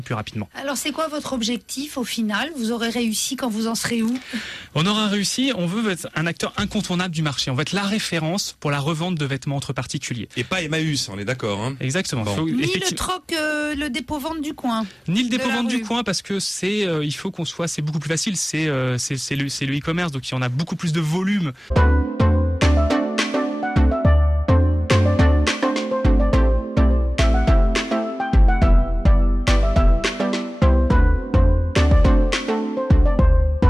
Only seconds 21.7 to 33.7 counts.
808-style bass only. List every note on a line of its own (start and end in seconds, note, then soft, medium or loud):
21.76 22.01 D2 loud
22.20 22.56 E2 medium
22.62 22.86 D2 medium
23.76 23.89 C2 medium
24.05 24.42 D2 loud
24.48 24.84 E2 medium
24.90 25.15 F#2 medium
25.19 25.44 D2 loud
26.05 26.29 G1 medium
26.33 26.58 A1 loud
26.77 27.13 B1 medium
27.19 27.43 A1 loud
28.33 28.46 G1 medium
28.62 28.99 E1 loud
29.05 29.41 F#1 medium
29.48 29.72 G1 loud
29.76 30.01 E1 loud
30.62 30.86 C2 medium
30.90 31.15 D2 loud
31.34 31.70 E2 medium
31.76 32.01 D2 medium
32.91 33.03 C2 medium
33.19 33.56 D2 loud
33.62 33.69 E2 medium